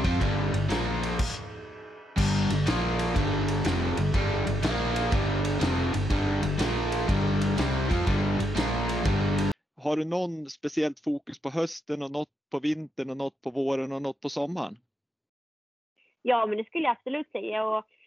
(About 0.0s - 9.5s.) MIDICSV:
0, 0, Header, 1, 4, 480
1, 0, Start_track
1, 0, Tempo, 490998
1, 209, Time_signature, 4, 2, 24, 8
1, 9304, End_track
2, 0, Start_track
2, 0, Title_t, "Overdriven electric guitar"
2, 0, Program_c, 0, 29
2, 42, Note_on_c, 0, 53, 110
2, 44, Note_on_c, 0, 60, 111
2, 47, Note_on_c, 0, 65, 115
2, 194, Note_on_c, 0, 43, 100
2, 200, Note_off_c, 0, 53, 0
2, 201, Note_off_c, 0, 60, 0
2, 203, Note_off_c, 0, 65, 0
2, 204, Note_on_c, 0, 50, 101
2, 205, Note_on_c, 0, 55, 104
2, 512, Note_off_c, 0, 43, 0
2, 515, Note_off_c, 0, 50, 0
2, 518, Note_off_c, 0, 55, 0
2, 524, Note_on_c, 0, 43, 67
2, 527, Note_on_c, 0, 50, 79
2, 655, Note_off_c, 0, 43, 0
2, 657, Note_off_c, 0, 50, 0
2, 675, Note_on_c, 0, 46, 93
2, 679, Note_on_c, 0, 53, 103
2, 682, Note_on_c, 0, 58, 103
2, 1159, Note_off_c, 0, 46, 0
2, 1161, Note_off_c, 0, 53, 0
2, 1162, Note_off_c, 0, 58, 0
2, 2116, Note_on_c, 0, 43, 102
2, 2121, Note_on_c, 0, 50, 98
2, 2126, Note_on_c, 0, 55, 114
2, 2435, Note_off_c, 0, 43, 0
2, 2437, Note_off_c, 0, 50, 0
2, 2440, Note_off_c, 0, 55, 0
2, 2449, Note_on_c, 0, 43, 64
2, 2449, Note_on_c, 0, 50, 72
2, 2579, Note_off_c, 0, 43, 0
2, 2579, Note_off_c, 0, 50, 0
2, 2605, Note_on_c, 0, 53, 111
2, 2606, Note_on_c, 0, 46, 97
2, 2613, Note_on_c, 0, 58, 113
2, 3077, Note_off_c, 0, 46, 0
2, 3077, Note_on_c, 0, 43, 98
2, 3080, Note_on_c, 0, 50, 99
2, 3084, Note_off_c, 0, 53, 0
2, 3089, Note_off_c, 0, 58, 0
2, 3091, Note_on_c, 0, 55, 108
2, 3560, Note_off_c, 0, 43, 0
2, 3562, Note_off_c, 0, 50, 0
2, 3564, Note_on_c, 0, 41, 99
2, 3567, Note_off_c, 0, 55, 0
2, 3570, Note_on_c, 0, 48, 103
2, 3574, Note_on_c, 0, 53, 111
2, 3879, Note_off_c, 0, 41, 0
2, 3881, Note_off_c, 0, 48, 0
2, 3884, Note_off_c, 0, 53, 0
2, 3885, Note_on_c, 0, 43, 66
2, 3888, Note_on_c, 0, 50, 79
2, 4017, Note_off_c, 0, 43, 0
2, 4019, Note_off_c, 0, 50, 0
2, 4043, Note_on_c, 0, 43, 104
2, 4051, Note_on_c, 0, 50, 96
2, 4056, Note_on_c, 0, 55, 109
2, 4351, Note_off_c, 0, 43, 0
2, 4356, Note_off_c, 0, 50, 0
2, 4363, Note_on_c, 0, 43, 64
2, 4365, Note_off_c, 0, 55, 0
2, 4368, Note_on_c, 0, 50, 80
2, 4496, Note_off_c, 0, 43, 0
2, 4519, Note_off_c, 0, 50, 0
2, 4519, Note_on_c, 0, 46, 102
2, 4525, Note_on_c, 0, 53, 99
2, 4531, Note_on_c, 0, 58, 108
2, 5000, Note_off_c, 0, 46, 0
2, 5002, Note_on_c, 0, 43, 99
2, 5004, Note_off_c, 0, 53, 0
2, 5004, Note_on_c, 0, 50, 96
2, 5007, Note_off_c, 0, 58, 0
2, 5008, Note_on_c, 0, 55, 104
2, 5471, Note_off_c, 0, 50, 0
2, 5472, Note_off_c, 0, 43, 0
2, 5475, Note_off_c, 0, 55, 0
2, 5475, Note_on_c, 0, 48, 100
2, 5476, Note_on_c, 0, 41, 89
2, 5479, Note_on_c, 0, 53, 114
2, 5794, Note_off_c, 0, 41, 0
2, 5794, Note_off_c, 0, 48, 0
2, 5796, Note_off_c, 0, 53, 0
2, 5800, Note_on_c, 0, 43, 67
2, 5800, Note_on_c, 0, 50, 85
2, 5934, Note_off_c, 0, 43, 0
2, 5934, Note_off_c, 0, 50, 0
2, 5962, Note_on_c, 0, 43, 102
2, 5966, Note_on_c, 0, 50, 112
2, 5970, Note_on_c, 0, 55, 116
2, 6271, Note_off_c, 0, 50, 0
2, 6274, Note_off_c, 0, 43, 0
2, 6281, Note_off_c, 0, 55, 0
2, 6283, Note_on_c, 0, 50, 73
2, 6285, Note_on_c, 0, 43, 72
2, 6415, Note_off_c, 0, 50, 0
2, 6417, Note_off_c, 0, 43, 0
2, 6431, Note_on_c, 0, 46, 105
2, 6436, Note_on_c, 0, 53, 105
2, 6437, Note_on_c, 0, 58, 114
2, 6916, Note_off_c, 0, 46, 0
2, 6918, Note_on_c, 0, 43, 97
2, 6919, Note_off_c, 0, 53, 0
2, 6919, Note_off_c, 0, 58, 0
2, 6922, Note_on_c, 0, 50, 106
2, 6928, Note_on_c, 0, 55, 103
2, 7399, Note_off_c, 0, 43, 0
2, 7401, Note_off_c, 0, 50, 0
2, 7401, Note_off_c, 0, 55, 0
2, 7407, Note_on_c, 0, 48, 98
2, 7413, Note_on_c, 0, 55, 109
2, 7415, Note_on_c, 0, 60, 102
2, 7703, Note_off_c, 0, 60, 0
2, 7710, Note_off_c, 0, 48, 0
2, 7711, Note_off_c, 0, 55, 0
2, 7714, Note_on_c, 0, 53, 97
2, 7715, Note_on_c, 0, 60, 104
2, 7725, Note_on_c, 0, 65, 109
2, 7877, Note_off_c, 0, 53, 0
2, 7878, Note_off_c, 0, 60, 0
2, 7882, Note_on_c, 0, 43, 86
2, 7883, Note_off_c, 0, 65, 0
2, 7884, Note_on_c, 0, 50, 104
2, 7886, Note_on_c, 0, 55, 106
2, 8190, Note_off_c, 0, 43, 0
2, 8197, Note_off_c, 0, 50, 0
2, 8198, Note_off_c, 0, 55, 0
2, 8202, Note_on_c, 0, 43, 62
2, 8208, Note_on_c, 0, 50, 65
2, 8334, Note_off_c, 0, 43, 0
2, 8337, Note_off_c, 0, 50, 0
2, 8363, Note_on_c, 0, 46, 107
2, 8365, Note_on_c, 0, 53, 116
2, 8373, Note_on_c, 0, 58, 92
2, 8838, Note_on_c, 0, 43, 105
2, 8842, Note_off_c, 0, 46, 0
2, 8842, Note_off_c, 0, 53, 0
2, 8846, Note_off_c, 0, 58, 0
2, 8848, Note_on_c, 0, 50, 111
2, 8850, Note_on_c, 0, 55, 111
2, 9304, Note_off_c, 0, 43, 0
2, 9304, Note_off_c, 0, 50, 0
2, 9304, Note_off_c, 0, 55, 0
2, 9304, End_track
3, 0, Start_track
3, 0, Title_t, "Fingered electric bass"
3, 0, Program_c, 1, 33
3, 44, Note_on_c, 1, 41, 93
3, 196, Note_off_c, 1, 41, 0
3, 209, Note_on_c, 1, 31, 88
3, 507, Note_off_c, 1, 31, 0
3, 523, Note_on_c, 1, 31, 74
3, 676, Note_off_c, 1, 31, 0
3, 688, Note_on_c, 1, 34, 98
3, 1136, Note_off_c, 1, 34, 0
3, 2130, Note_on_c, 1, 31, 96
3, 2429, Note_off_c, 1, 31, 0
3, 2441, Note_on_c, 1, 31, 80
3, 2596, Note_off_c, 1, 31, 0
3, 2613, Note_on_c, 1, 34, 91
3, 3060, Note_off_c, 1, 34, 0
3, 3092, Note_on_c, 1, 31, 89
3, 3539, Note_off_c, 1, 31, 0
3, 3572, Note_on_c, 1, 29, 111
3, 3870, Note_off_c, 1, 29, 0
3, 3884, Note_on_c, 1, 31, 78
3, 4037, Note_off_c, 1, 31, 0
3, 4051, Note_on_c, 1, 31, 96
3, 4350, Note_off_c, 1, 31, 0
3, 4370, Note_on_c, 1, 31, 80
3, 4520, Note_off_c, 1, 31, 0
3, 4529, Note_on_c, 1, 34, 101
3, 4977, Note_off_c, 1, 34, 0
3, 5010, Note_on_c, 1, 31, 101
3, 5457, Note_off_c, 1, 31, 0
3, 5486, Note_on_c, 1, 29, 111
3, 5786, Note_off_c, 1, 29, 0
3, 5812, Note_on_c, 1, 31, 82
3, 5961, Note_off_c, 1, 31, 0
3, 5973, Note_on_c, 1, 31, 102
3, 6270, Note_off_c, 1, 31, 0
3, 6286, Note_on_c, 1, 31, 81
3, 6438, Note_off_c, 1, 31, 0
3, 6447, Note_on_c, 1, 34, 96
3, 6895, Note_off_c, 1, 34, 0
3, 6932, Note_on_c, 1, 31, 104
3, 7378, Note_off_c, 1, 31, 0
3, 7412, Note_on_c, 1, 36, 116
3, 7709, Note_off_c, 1, 36, 0
3, 7736, Note_on_c, 1, 41, 94
3, 7883, Note_off_c, 1, 41, 0
3, 7894, Note_on_c, 1, 31, 107
3, 8189, Note_off_c, 1, 31, 0
3, 8207, Note_on_c, 1, 31, 82
3, 8358, Note_off_c, 1, 31, 0
3, 8370, Note_on_c, 1, 34, 97
3, 8816, Note_off_c, 1, 34, 0
3, 8852, Note_on_c, 1, 31, 106
3, 9298, Note_off_c, 1, 31, 0
3, 9304, End_track
4, 0, Start_track
4, 0, Title_t, "Drums"
4, 43, Note_on_c, 9, 51, 66
4, 44, Note_on_c, 9, 36, 101
4, 141, Note_off_c, 9, 51, 0
4, 142, Note_off_c, 9, 36, 0
4, 207, Note_on_c, 9, 36, 100
4, 208, Note_on_c, 9, 51, 90
4, 304, Note_off_c, 9, 36, 0
4, 306, Note_off_c, 9, 51, 0
4, 528, Note_on_c, 9, 51, 61
4, 626, Note_off_c, 9, 51, 0
4, 686, Note_on_c, 9, 51, 94
4, 702, Note_on_c, 9, 38, 114
4, 784, Note_off_c, 9, 51, 0
4, 800, Note_off_c, 9, 38, 0
4, 1010, Note_on_c, 9, 51, 72
4, 1108, Note_off_c, 9, 51, 0
4, 1164, Note_on_c, 9, 49, 122
4, 1168, Note_on_c, 9, 36, 118
4, 1262, Note_off_c, 9, 49, 0
4, 1266, Note_off_c, 9, 36, 0
4, 2128, Note_on_c, 9, 36, 93
4, 2129, Note_on_c, 9, 49, 120
4, 2226, Note_off_c, 9, 36, 0
4, 2226, Note_off_c, 9, 49, 0
4, 2447, Note_on_c, 9, 51, 70
4, 2545, Note_off_c, 9, 51, 0
4, 2607, Note_on_c, 9, 51, 108
4, 2623, Note_on_c, 9, 38, 117
4, 2705, Note_off_c, 9, 51, 0
4, 2721, Note_off_c, 9, 38, 0
4, 2926, Note_on_c, 9, 51, 86
4, 3023, Note_off_c, 9, 51, 0
4, 3088, Note_on_c, 9, 36, 116
4, 3089, Note_on_c, 9, 51, 112
4, 3186, Note_off_c, 9, 36, 0
4, 3186, Note_off_c, 9, 51, 0
4, 3405, Note_on_c, 9, 51, 77
4, 3503, Note_off_c, 9, 51, 0
4, 3564, Note_on_c, 9, 51, 98
4, 3580, Note_on_c, 9, 38, 110
4, 3662, Note_off_c, 9, 51, 0
4, 3677, Note_off_c, 9, 38, 0
4, 3883, Note_on_c, 9, 51, 75
4, 3981, Note_off_c, 9, 51, 0
4, 4047, Note_on_c, 9, 51, 92
4, 4048, Note_on_c, 9, 36, 103
4, 4145, Note_off_c, 9, 51, 0
4, 4146, Note_off_c, 9, 36, 0
4, 4368, Note_on_c, 9, 51, 66
4, 4466, Note_off_c, 9, 51, 0
4, 4526, Note_on_c, 9, 51, 97
4, 4542, Note_on_c, 9, 38, 114
4, 4624, Note_off_c, 9, 51, 0
4, 4639, Note_off_c, 9, 38, 0
4, 4849, Note_on_c, 9, 51, 82
4, 4947, Note_off_c, 9, 51, 0
4, 5006, Note_on_c, 9, 51, 114
4, 5009, Note_on_c, 9, 36, 121
4, 5104, Note_off_c, 9, 51, 0
4, 5107, Note_off_c, 9, 36, 0
4, 5325, Note_on_c, 9, 51, 86
4, 5423, Note_off_c, 9, 51, 0
4, 5486, Note_on_c, 9, 51, 112
4, 5502, Note_on_c, 9, 38, 109
4, 5584, Note_off_c, 9, 51, 0
4, 5599, Note_off_c, 9, 38, 0
4, 5807, Note_on_c, 9, 51, 81
4, 5905, Note_off_c, 9, 51, 0
4, 5966, Note_on_c, 9, 51, 99
4, 5969, Note_on_c, 9, 36, 104
4, 6063, Note_off_c, 9, 51, 0
4, 6066, Note_off_c, 9, 36, 0
4, 6284, Note_on_c, 9, 51, 76
4, 6382, Note_off_c, 9, 51, 0
4, 6444, Note_on_c, 9, 51, 109
4, 6459, Note_on_c, 9, 38, 118
4, 6541, Note_off_c, 9, 51, 0
4, 6557, Note_off_c, 9, 38, 0
4, 6766, Note_on_c, 9, 51, 81
4, 6864, Note_off_c, 9, 51, 0
4, 6929, Note_on_c, 9, 51, 112
4, 6930, Note_on_c, 9, 36, 115
4, 7027, Note_off_c, 9, 51, 0
4, 7028, Note_off_c, 9, 36, 0
4, 7249, Note_on_c, 9, 51, 82
4, 7346, Note_off_c, 9, 51, 0
4, 7408, Note_on_c, 9, 51, 101
4, 7424, Note_on_c, 9, 38, 108
4, 7506, Note_off_c, 9, 51, 0
4, 7522, Note_off_c, 9, 38, 0
4, 7732, Note_on_c, 9, 36, 109
4, 7734, Note_on_c, 9, 51, 73
4, 7830, Note_off_c, 9, 36, 0
4, 7832, Note_off_c, 9, 51, 0
4, 7889, Note_on_c, 9, 51, 94
4, 7892, Note_on_c, 9, 36, 100
4, 7987, Note_off_c, 9, 51, 0
4, 7990, Note_off_c, 9, 36, 0
4, 8213, Note_on_c, 9, 51, 68
4, 8311, Note_off_c, 9, 51, 0
4, 8375, Note_on_c, 9, 51, 105
4, 8391, Note_on_c, 9, 38, 121
4, 8473, Note_off_c, 9, 51, 0
4, 8489, Note_off_c, 9, 38, 0
4, 8692, Note_on_c, 9, 51, 77
4, 8790, Note_off_c, 9, 51, 0
4, 8850, Note_on_c, 9, 51, 116
4, 8853, Note_on_c, 9, 36, 120
4, 8948, Note_off_c, 9, 51, 0
4, 8951, Note_off_c, 9, 36, 0
4, 9173, Note_on_c, 9, 51, 85
4, 9271, Note_off_c, 9, 51, 0
4, 9304, End_track
0, 0, End_of_file